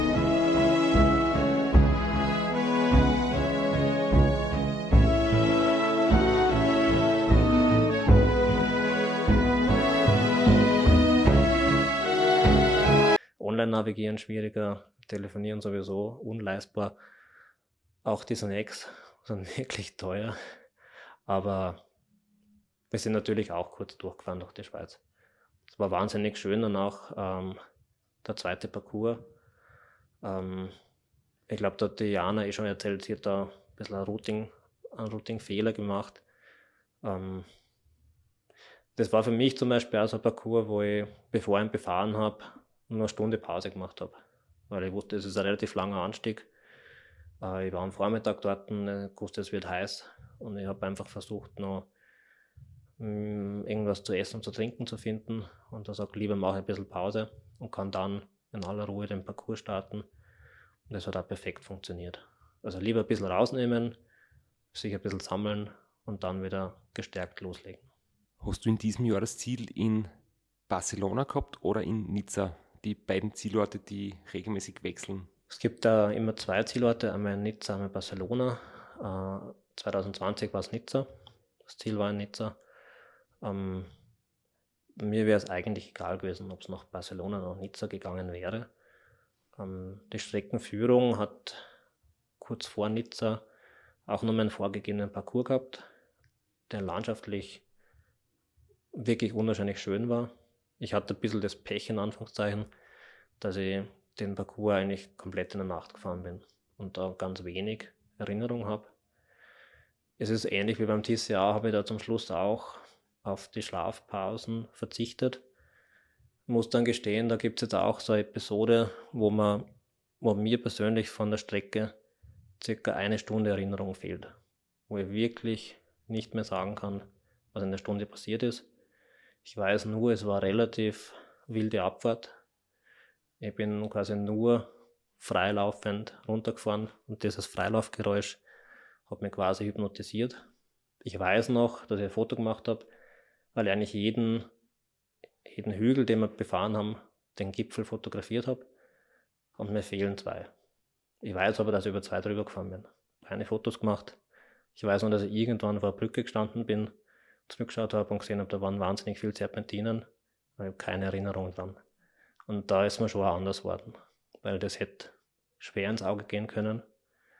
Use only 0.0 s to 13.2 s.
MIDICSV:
0, 0, Header, 1, 12, 480
1, 0, Start_track
1, 0, Key_signature, 4, "minor"
1, 0, Tempo, 793651
1, 1059, Time_signature, 4, 2, 24, 8
1, 7962, End_track
2, 0, Start_track
2, 0, Title_t, "Trumpet section"
2, 0, Program_c, 0, 61
2, 0, Note_on_c, 0, 75, 72
2, 97, Note_off_c, 0, 75, 0
2, 97, Note_on_c, 0, 76, 79
2, 805, Note_off_c, 0, 76, 0
2, 811, Note_on_c, 0, 73, 68
2, 1051, Note_on_c, 0, 68, 70
2, 1055, Note_off_c, 0, 73, 0
2, 1527, Note_off_c, 0, 68, 0
2, 1535, Note_on_c, 0, 71, 81
2, 2017, Note_on_c, 0, 73, 57
2, 2018, Note_off_c, 0, 71, 0
2, 2727, Note_off_c, 0, 73, 0
2, 2975, Note_on_c, 0, 76, 83
2, 3675, Note_off_c, 0, 76, 0
2, 3698, Note_on_c, 0, 78, 84
2, 3936, Note_off_c, 0, 78, 0
2, 3939, Note_on_c, 0, 76, 70
2, 4410, Note_on_c, 0, 75, 79
2, 4418, Note_off_c, 0, 76, 0
2, 4771, Note_off_c, 0, 75, 0
2, 4771, Note_on_c, 0, 73, 76
2, 4891, Note_on_c, 0, 71, 80
2, 4892, Note_off_c, 0, 73, 0
2, 5606, Note_off_c, 0, 71, 0
2, 5613, Note_on_c, 0, 71, 89
2, 5849, Note_off_c, 0, 71, 0
2, 5853, Note_on_c, 0, 73, 77
2, 6091, Note_on_c, 0, 71, 85
2, 6093, Note_off_c, 0, 73, 0
2, 6568, Note_on_c, 0, 75, 93
2, 6570, Note_off_c, 0, 71, 0
2, 6810, Note_off_c, 0, 75, 0
2, 6814, Note_on_c, 0, 76, 84
2, 7284, Note_off_c, 0, 76, 0
2, 7289, Note_on_c, 0, 78, 99
2, 7766, Note_on_c, 0, 80, 105
2, 7770, Note_off_c, 0, 78, 0
2, 7962, Note_off_c, 0, 80, 0
2, 7962, End_track
3, 0, Start_track
3, 0, Title_t, "Violin section"
3, 0, Program_c, 1, 48
3, 0, Note_on_c, 1, 75, 76
3, 90, Note_on_c, 1, 76, 83
3, 94, Note_off_c, 1, 75, 0
3, 812, Note_on_c, 1, 73, 63
3, 816, Note_off_c, 1, 76, 0
3, 1056, Note_off_c, 1, 73, 0
3, 1069, Note_on_c, 1, 68, 68
3, 1539, Note_on_c, 1, 71, 76
3, 1546, Note_off_c, 1, 68, 0
3, 2011, Note_off_c, 1, 71, 0
3, 2018, Note_on_c, 1, 73, 69
3, 2742, Note_off_c, 1, 73, 0
3, 2978, Note_on_c, 1, 76, 81
3, 3676, Note_off_c, 1, 76, 0
3, 3684, Note_on_c, 1, 78, 80
3, 3934, Note_off_c, 1, 78, 0
3, 3948, Note_on_c, 1, 76, 79
3, 4422, Note_off_c, 1, 76, 0
3, 4426, Note_on_c, 1, 75, 72
3, 4779, Note_off_c, 1, 75, 0
3, 4780, Note_on_c, 1, 73, 71
3, 4895, Note_off_c, 1, 73, 0
3, 4911, Note_on_c, 1, 71, 84
3, 5607, Note_off_c, 1, 71, 0
3, 5616, Note_on_c, 1, 71, 77
3, 5850, Note_off_c, 1, 71, 0
3, 5864, Note_on_c, 1, 73, 83
3, 6097, Note_on_c, 1, 71, 85
3, 6098, Note_off_c, 1, 73, 0
3, 6564, Note_off_c, 1, 71, 0
3, 6564, Note_on_c, 1, 75, 78
3, 6804, Note_on_c, 1, 76, 88
3, 6808, Note_off_c, 1, 75, 0
3, 7284, Note_on_c, 1, 78, 98
3, 7288, Note_off_c, 1, 76, 0
3, 7767, Note_on_c, 1, 80, 118
3, 7768, Note_off_c, 1, 78, 0
3, 7962, Note_off_c, 1, 80, 0
3, 7962, End_track
4, 0, Start_track
4, 0, Title_t, "Violin section"
4, 0, Program_c, 2, 48
4, 0, Note_on_c, 2, 69, 58
4, 78, Note_on_c, 2, 68, 61
4, 88, Note_off_c, 2, 69, 0
4, 569, Note_off_c, 2, 68, 0
4, 573, Note_on_c, 2, 66, 66
4, 1057, Note_off_c, 2, 66, 0
4, 1061, Note_on_c, 2, 64, 57
4, 1296, Note_on_c, 2, 76, 62
4, 1301, Note_off_c, 2, 64, 0
4, 1534, Note_off_c, 2, 76, 0
4, 1538, Note_on_c, 2, 73, 70
4, 1775, Note_off_c, 2, 73, 0
4, 1787, Note_on_c, 2, 78, 68
4, 2024, Note_off_c, 2, 78, 0
4, 2033, Note_on_c, 2, 76, 66
4, 2257, Note_on_c, 2, 75, 63
4, 2267, Note_off_c, 2, 76, 0
4, 2496, Note_on_c, 2, 73, 68
4, 2500, Note_off_c, 2, 75, 0
4, 2735, Note_off_c, 2, 73, 0
4, 2745, Note_on_c, 2, 75, 66
4, 2981, Note_on_c, 2, 73, 70
4, 2984, Note_off_c, 2, 75, 0
4, 3217, Note_off_c, 2, 73, 0
4, 3224, Note_on_c, 2, 71, 61
4, 3463, Note_off_c, 2, 71, 0
4, 3472, Note_on_c, 2, 69, 69
4, 3707, Note_off_c, 2, 69, 0
4, 3719, Note_on_c, 2, 71, 61
4, 3951, Note_off_c, 2, 71, 0
4, 3951, Note_on_c, 2, 73, 74
4, 4181, Note_off_c, 2, 73, 0
4, 4194, Note_on_c, 2, 69, 74
4, 4895, Note_on_c, 2, 71, 75
4, 4901, Note_off_c, 2, 69, 0
4, 5363, Note_on_c, 2, 73, 78
4, 5364, Note_off_c, 2, 71, 0
4, 5607, Note_on_c, 2, 71, 74
4, 5608, Note_off_c, 2, 73, 0
4, 5850, Note_off_c, 2, 71, 0
4, 5852, Note_on_c, 2, 76, 98
4, 6321, Note_on_c, 2, 75, 91
4, 6322, Note_off_c, 2, 76, 0
4, 6806, Note_off_c, 2, 75, 0
4, 6810, Note_on_c, 2, 73, 86
4, 7288, Note_on_c, 2, 76, 106
4, 7291, Note_off_c, 2, 73, 0
4, 7962, Note_off_c, 2, 76, 0
4, 7962, End_track
5, 0, Start_track
5, 0, Title_t, "French horn section"
5, 0, Program_c, 3, 60
5, 0, Note_on_c, 3, 63, 92
5, 77, Note_on_c, 3, 64, 95
5, 94, Note_off_c, 3, 63, 0
5, 802, Note_on_c, 3, 61, 79
5, 810, Note_off_c, 3, 64, 0
5, 1043, Note_on_c, 3, 56, 78
5, 1051, Note_off_c, 3, 61, 0
5, 1515, Note_on_c, 3, 59, 91
5, 1523, Note_off_c, 3, 56, 0
5, 1999, Note_off_c, 3, 59, 0
5, 2016, Note_on_c, 3, 61, 69
5, 2741, Note_off_c, 3, 61, 0
5, 2979, Note_on_c, 3, 64, 103
5, 3676, Note_off_c, 3, 64, 0
5, 3693, Note_on_c, 3, 66, 105
5, 3938, Note_off_c, 3, 66, 0
5, 3955, Note_on_c, 3, 64, 93
5, 4426, Note_off_c, 3, 64, 0
5, 4437, Note_on_c, 3, 63, 87
5, 4783, Note_on_c, 3, 61, 89
5, 4785, Note_off_c, 3, 63, 0
5, 4899, Note_off_c, 3, 61, 0
5, 4904, Note_on_c, 3, 59, 95
5, 5605, Note_off_c, 3, 59, 0
5, 5612, Note_on_c, 3, 59, 96
5, 5848, Note_off_c, 3, 59, 0
5, 5853, Note_on_c, 3, 61, 84
5, 6090, Note_on_c, 3, 59, 91
5, 6093, Note_off_c, 3, 61, 0
5, 6570, Note_off_c, 3, 59, 0
5, 6572, Note_on_c, 3, 63, 102
5, 6811, Note_on_c, 3, 64, 92
5, 6812, Note_off_c, 3, 63, 0
5, 7175, Note_off_c, 3, 64, 0
5, 7278, Note_on_c, 3, 66, 108
5, 7755, Note_off_c, 3, 66, 0
5, 7768, Note_on_c, 3, 68, 127
5, 7962, Note_off_c, 3, 68, 0
5, 7962, End_track
6, 0, Start_track
6, 0, Title_t, "Viola section"
6, 0, Program_c, 4, 48
6, 0, Note_on_c, 4, 59, 75
6, 97, Note_off_c, 4, 59, 0
6, 100, Note_on_c, 4, 61, 73
6, 815, Note_on_c, 4, 57, 62
6, 821, Note_off_c, 4, 61, 0
6, 1056, Note_on_c, 4, 52, 72
6, 1057, Note_off_c, 4, 57, 0
6, 1528, Note_on_c, 4, 56, 74
6, 1530, Note_off_c, 4, 52, 0
6, 2005, Note_off_c, 4, 56, 0
6, 2016, Note_on_c, 4, 56, 59
6, 2726, Note_off_c, 4, 56, 0
6, 2977, Note_on_c, 4, 61, 79
6, 3675, Note_off_c, 4, 61, 0
6, 3694, Note_on_c, 4, 63, 75
6, 3938, Note_on_c, 4, 61, 87
6, 3939, Note_off_c, 4, 63, 0
6, 4414, Note_on_c, 4, 59, 85
6, 4417, Note_off_c, 4, 61, 0
6, 4765, Note_on_c, 4, 57, 70
6, 4766, Note_off_c, 4, 59, 0
6, 4883, Note_on_c, 4, 56, 82
6, 4887, Note_off_c, 4, 57, 0
6, 5605, Note_off_c, 4, 56, 0
6, 5612, Note_on_c, 4, 56, 71
6, 5840, Note_on_c, 4, 69, 81
6, 5848, Note_off_c, 4, 56, 0
6, 6080, Note_on_c, 4, 56, 89
6, 6086, Note_off_c, 4, 69, 0
6, 6565, Note_off_c, 4, 56, 0
6, 6575, Note_on_c, 4, 59, 90
6, 6814, Note_off_c, 4, 59, 0
6, 6817, Note_on_c, 4, 61, 82
6, 7285, Note_off_c, 4, 61, 0
6, 7294, Note_on_c, 4, 51, 95
6, 7763, Note_off_c, 4, 51, 0
6, 7775, Note_on_c, 4, 64, 117
6, 7962, Note_off_c, 4, 64, 0
6, 7962, End_track
7, 0, Start_track
7, 0, Title_t, "Trombone section"
7, 0, Program_c, 5, 61
7, 0, Note_on_c, 5, 52, 65
7, 0, Note_on_c, 5, 56, 64
7, 1042, Note_off_c, 5, 52, 0
7, 1042, Note_off_c, 5, 56, 0
7, 1056, Note_on_c, 5, 52, 67
7, 1057, Note_on_c, 5, 56, 66
7, 2957, Note_off_c, 5, 52, 0
7, 2958, Note_off_c, 5, 56, 0
7, 2974, Note_on_c, 5, 57, 72
7, 2978, Note_on_c, 5, 49, 76
7, 4779, Note_off_c, 5, 49, 0
7, 4779, Note_off_c, 5, 57, 0
7, 4882, Note_on_c, 5, 52, 75
7, 4884, Note_on_c, 5, 59, 79
7, 6781, Note_off_c, 5, 52, 0
7, 6806, Note_off_c, 5, 59, 0
7, 6815, Note_on_c, 5, 56, 97
7, 6816, Note_on_c, 5, 49, 104
7, 7962, Note_off_c, 5, 49, 0
7, 7962, Note_off_c, 5, 56, 0
7, 7962, End_track
8, 0, Start_track
8, 0, Title_t, "Cello section"
8, 0, Program_c, 6, 48
8, 94, Note_on_c, 6, 49, 38
8, 142, Note_off_c, 6, 49, 0
8, 330, Note_on_c, 6, 49, 52
8, 378, Note_off_c, 6, 49, 0
8, 575, Note_on_c, 6, 49, 58
8, 624, Note_off_c, 6, 49, 0
8, 810, Note_on_c, 6, 49, 54
8, 859, Note_off_c, 6, 49, 0
8, 1049, Note_on_c, 6, 49, 72
8, 1098, Note_off_c, 6, 49, 0
8, 1286, Note_on_c, 6, 49, 58
8, 1335, Note_off_c, 6, 49, 0
8, 1766, Note_on_c, 6, 49, 81
8, 1814, Note_off_c, 6, 49, 0
8, 2009, Note_on_c, 6, 49, 44
8, 2058, Note_off_c, 6, 49, 0
8, 2250, Note_on_c, 6, 49, 53
8, 2298, Note_off_c, 6, 49, 0
8, 2492, Note_on_c, 6, 49, 69
8, 2540, Note_off_c, 6, 49, 0
8, 2736, Note_on_c, 6, 49, 57
8, 2784, Note_off_c, 6, 49, 0
8, 2974, Note_on_c, 6, 45, 68
8, 3022, Note_off_c, 6, 45, 0
8, 3215, Note_on_c, 6, 45, 54
8, 3264, Note_off_c, 6, 45, 0
8, 3695, Note_on_c, 6, 45, 75
8, 3743, Note_off_c, 6, 45, 0
8, 3936, Note_on_c, 6, 45, 42
8, 3985, Note_off_c, 6, 45, 0
8, 4178, Note_on_c, 6, 45, 52
8, 4226, Note_off_c, 6, 45, 0
8, 4418, Note_on_c, 6, 45, 80
8, 4466, Note_off_c, 6, 45, 0
8, 4652, Note_on_c, 6, 45, 60
8, 4701, Note_off_c, 6, 45, 0
8, 4892, Note_on_c, 6, 44, 77
8, 4940, Note_off_c, 6, 44, 0
8, 5133, Note_on_c, 6, 44, 61
8, 5181, Note_off_c, 6, 44, 0
8, 5612, Note_on_c, 6, 44, 90
8, 5661, Note_off_c, 6, 44, 0
8, 5855, Note_on_c, 6, 44, 53
8, 5904, Note_off_c, 6, 44, 0
8, 6097, Note_on_c, 6, 44, 60
8, 6146, Note_off_c, 6, 44, 0
8, 6332, Note_on_c, 6, 44, 84
8, 6380, Note_off_c, 6, 44, 0
8, 6575, Note_on_c, 6, 44, 70
8, 6624, Note_off_c, 6, 44, 0
8, 6815, Note_on_c, 6, 49, 99
8, 6863, Note_off_c, 6, 49, 0
8, 7054, Note_on_c, 6, 49, 70
8, 7102, Note_off_c, 6, 49, 0
8, 7531, Note_on_c, 6, 49, 101
8, 7580, Note_off_c, 6, 49, 0
8, 7772, Note_on_c, 6, 49, 61
8, 7820, Note_off_c, 6, 49, 0
8, 7962, End_track
9, 0, Start_track
9, 0, Title_t, "Double bass section"
9, 0, Program_c, 7, 48
9, 94, Note_on_c, 7, 37, 48
9, 142, Note_off_c, 7, 37, 0
9, 337, Note_on_c, 7, 37, 51
9, 385, Note_off_c, 7, 37, 0
9, 573, Note_on_c, 7, 37, 70
9, 621, Note_off_c, 7, 37, 0
9, 817, Note_on_c, 7, 37, 50
9, 865, Note_off_c, 7, 37, 0
9, 1056, Note_on_c, 7, 37, 72
9, 1104, Note_off_c, 7, 37, 0
9, 1301, Note_on_c, 7, 37, 45
9, 1349, Note_off_c, 7, 37, 0
9, 1776, Note_on_c, 7, 37, 64
9, 1825, Note_off_c, 7, 37, 0
9, 2021, Note_on_c, 7, 37, 55
9, 2070, Note_off_c, 7, 37, 0
9, 2257, Note_on_c, 7, 37, 55
9, 2305, Note_off_c, 7, 37, 0
9, 2494, Note_on_c, 7, 37, 76
9, 2542, Note_off_c, 7, 37, 0
9, 2736, Note_on_c, 7, 37, 52
9, 2785, Note_off_c, 7, 37, 0
9, 2975, Note_on_c, 7, 33, 76
9, 3023, Note_off_c, 7, 33, 0
9, 3213, Note_on_c, 7, 33, 53
9, 3262, Note_off_c, 7, 33, 0
9, 3699, Note_on_c, 7, 33, 75
9, 3747, Note_off_c, 7, 33, 0
9, 3932, Note_on_c, 7, 33, 55
9, 3980, Note_off_c, 7, 33, 0
9, 4173, Note_on_c, 7, 33, 58
9, 4222, Note_off_c, 7, 33, 0
9, 4412, Note_on_c, 7, 33, 78
9, 4461, Note_off_c, 7, 33, 0
9, 4651, Note_on_c, 7, 33, 61
9, 4700, Note_off_c, 7, 33, 0
9, 4890, Note_on_c, 7, 32, 87
9, 4938, Note_off_c, 7, 32, 0
9, 5135, Note_on_c, 7, 32, 60
9, 5183, Note_off_c, 7, 32, 0
9, 5617, Note_on_c, 7, 32, 84
9, 5665, Note_off_c, 7, 32, 0
9, 5853, Note_on_c, 7, 32, 64
9, 5902, Note_off_c, 7, 32, 0
9, 6092, Note_on_c, 7, 32, 60
9, 6141, Note_off_c, 7, 32, 0
9, 6333, Note_on_c, 7, 32, 86
9, 6381, Note_off_c, 7, 32, 0
9, 6570, Note_on_c, 7, 32, 72
9, 6619, Note_off_c, 7, 32, 0
9, 6810, Note_on_c, 7, 37, 92
9, 6858, Note_off_c, 7, 37, 0
9, 7056, Note_on_c, 7, 37, 61
9, 7104, Note_off_c, 7, 37, 0
9, 7529, Note_on_c, 7, 37, 97
9, 7578, Note_off_c, 7, 37, 0
9, 7772, Note_on_c, 7, 37, 75
9, 7820, Note_off_c, 7, 37, 0
9, 7962, End_track
10, 0, Start_track
10, 0, Title_t, "Tuba"
10, 0, Program_c, 8, 58
10, 97, Note_on_c, 8, 37, 57
10, 193, Note_off_c, 8, 37, 0
10, 340, Note_on_c, 8, 37, 53
10, 436, Note_off_c, 8, 37, 0
10, 576, Note_on_c, 8, 37, 76
10, 673, Note_off_c, 8, 37, 0
10, 823, Note_on_c, 8, 37, 43
10, 918, Note_off_c, 8, 37, 0
10, 1056, Note_on_c, 8, 37, 74
10, 1153, Note_off_c, 8, 37, 0
10, 1302, Note_on_c, 8, 37, 54
10, 1398, Note_off_c, 8, 37, 0
10, 1778, Note_on_c, 8, 37, 79
10, 1874, Note_off_c, 8, 37, 0
10, 2015, Note_on_c, 8, 37, 53
10, 2112, Note_off_c, 8, 37, 0
10, 2255, Note_on_c, 8, 37, 52
10, 2352, Note_off_c, 8, 37, 0
10, 2495, Note_on_c, 8, 37, 75
10, 2593, Note_off_c, 8, 37, 0
10, 2741, Note_on_c, 8, 37, 47
10, 2838, Note_off_c, 8, 37, 0
10, 2980, Note_on_c, 8, 33, 81
10, 3076, Note_off_c, 8, 33, 0
10, 3214, Note_on_c, 8, 33, 54
10, 3312, Note_off_c, 8, 33, 0
10, 3702, Note_on_c, 8, 33, 79
10, 3798, Note_off_c, 8, 33, 0
10, 3942, Note_on_c, 8, 33, 57
10, 4038, Note_off_c, 8, 33, 0
10, 4172, Note_on_c, 8, 33, 52
10, 4269, Note_off_c, 8, 33, 0
10, 4412, Note_on_c, 8, 33, 78
10, 4508, Note_off_c, 8, 33, 0
10, 4655, Note_on_c, 8, 33, 52
10, 4750, Note_off_c, 8, 33, 0
10, 4885, Note_on_c, 8, 32, 89
10, 4983, Note_off_c, 8, 32, 0
10, 5128, Note_on_c, 8, 32, 62
10, 5225, Note_off_c, 8, 32, 0
10, 5609, Note_on_c, 8, 32, 78
10, 5706, Note_off_c, 8, 32, 0
10, 5852, Note_on_c, 8, 32, 62
10, 5948, Note_off_c, 8, 32, 0
10, 6096, Note_on_c, 8, 32, 65
10, 6191, Note_off_c, 8, 32, 0
10, 6332, Note_on_c, 8, 32, 93
10, 6428, Note_off_c, 8, 32, 0
10, 6567, Note_on_c, 8, 32, 59
10, 6664, Note_off_c, 8, 32, 0
10, 6813, Note_on_c, 8, 37, 102
10, 6909, Note_off_c, 8, 37, 0
10, 7054, Note_on_c, 8, 37, 69
10, 7150, Note_off_c, 8, 37, 0
10, 7532, Note_on_c, 8, 37, 104
10, 7628, Note_off_c, 8, 37, 0
10, 7770, Note_on_c, 8, 37, 74
10, 7866, Note_off_c, 8, 37, 0
10, 7962, End_track
11, 0, Start_track
11, 0, Title_t, "Sub drop"
11, 0, Program_c, 10, 103
11, 0, Note_on_c, 10, 60, 68
11, 1059, Note_off_c, 10, 60, 0
11, 7962, End_track
12, 0, Start_track
12, 0, Title_t, "Taiko and cinematic ensemble drums"
12, 573, Note_on_c, 9, 41, 79
12, 633, Note_off_c, 9, 41, 0
12, 1055, Note_on_c, 9, 41, 104
12, 1115, Note_off_c, 9, 41, 0
12, 1774, Note_on_c, 9, 41, 73
12, 1835, Note_off_c, 9, 41, 0
12, 2496, Note_on_c, 9, 41, 83
12, 2556, Note_off_c, 9, 41, 0
12, 2979, Note_on_c, 9, 41, 100
12, 3040, Note_off_c, 9, 41, 0
12, 3698, Note_on_c, 9, 41, 76
12, 3759, Note_off_c, 9, 41, 0
12, 4420, Note_on_c, 9, 41, 83
12, 4480, Note_off_c, 9, 41, 0
12, 4889, Note_on_c, 9, 41, 113
12, 4950, Note_off_c, 9, 41, 0
12, 5613, Note_on_c, 9, 41, 78
12, 5674, Note_off_c, 9, 41, 0
12, 6094, Note_on_c, 9, 45, 85
12, 6155, Note_off_c, 9, 45, 0
12, 6329, Note_on_c, 9, 48, 92
12, 6390, Note_off_c, 9, 48, 0
12, 6571, Note_on_c, 9, 43, 101
12, 6632, Note_off_c, 9, 43, 0
12, 6816, Note_on_c, 9, 41, 115
12, 6876, Note_off_c, 9, 41, 0
12, 7535, Note_on_c, 9, 41, 89
12, 7596, Note_off_c, 9, 41, 0
12, 7962, End_track
0, 0, End_of_file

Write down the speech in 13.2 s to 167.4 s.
Online-Navigieren schwieriger, Telefonieren sowieso unleistbar. Auch die Snacks sind wirklich teuer. Aber wir sind natürlich auch kurz durchgefahren durch die Schweiz. Es war wahnsinnig schön und auch ähm, der zweite Parcours. Ähm, ich glaube, da hat die Jana eh schon erzählt, sie hat da ein bisschen einen Routing, einen Routing-Fehler gemacht. Ähm, Das war für mich zum Beispiel auch so ein Parcours, wo ich, bevor ich ihn befahren habe, nur eine Stunde Pause gemacht habe. Weil ich wusste, es ist ein relativ langer Anstieg. Äh, ich war am Vormittag dort und ich wusste, es wird heiß. Und ich habe einfach versucht, noch mm, irgendwas zu essen und zu trinken zu finden. Und da sagt, lieber mache ich ein bisschen Pause und kann dann in aller Ruhe den Parcours starten. Und das hat auch perfekt funktioniert. Also lieber ein bisschen rausnehmen, sich ein bisschen sammeln und dann wieder gestärkt loslegen. Hast du in diesem Jahr das Ziel in Barcelona gehabt oder in Nizza? Die beiden Zielorte, die regelmäßig wechseln. Es gibt da immer zwei Zielorte, einmal in Nizza, einmal Barcelona. Äh, 2020 war es Nizza. Das Ziel war in Nizza. Ähm, mir wäre es eigentlich egal gewesen, ob es nach Barcelona oder Nizza gegangen wäre. Ähm, die Streckenführung hat kurz vor Nizza auch nur meinen vorgegebenen Parcours gehabt, der landschaftlich wirklich unwahrscheinlich schön war. Ich hatte ein bisschen das Pech in Anführungszeichen, dass ich den Parcours eigentlich komplett in der Nacht gefahren bin und da ganz wenig Erinnerung habe. Es ist ähnlich wie beim TCA, habe ich da zum Schluss auch auf die Schlafpausen verzichtet. Muss dann gestehen, da gibt es jetzt auch so eine Episode, wo man, wo mir persönlich von der Strecke circa eine Stunde Erinnerung fehlt. Wo ich wirklich nicht mehr sagen kann, was in der Stunde passiert ist. Ich weiß nur, es war relativ wilde Abfahrt. Ich bin quasi nur freilaufend runtergefahren und dieses Freilaufgeräusch hat mich quasi hypnotisiert. Ich weiß noch, dass ich ein Foto gemacht habe, weil ich eigentlich jeden, jeden Hügel, den wir befahren haben, den Gipfel fotografiert habe. Und mir fehlen zwei. Ich weiß aber, dass ich über zwei drüber gefahren bin. Keine Fotos gemacht. Ich weiß nur, dass ich irgendwann vor der Brücke gestanden bin zurückgeschaut habe und gesehen habe, da waren wahnsinnig viele Serpentinen. Ich habe keine Erinnerung dran. Und da ist mir schon auch anders worden, weil das hätte schwer ins Auge gehen können.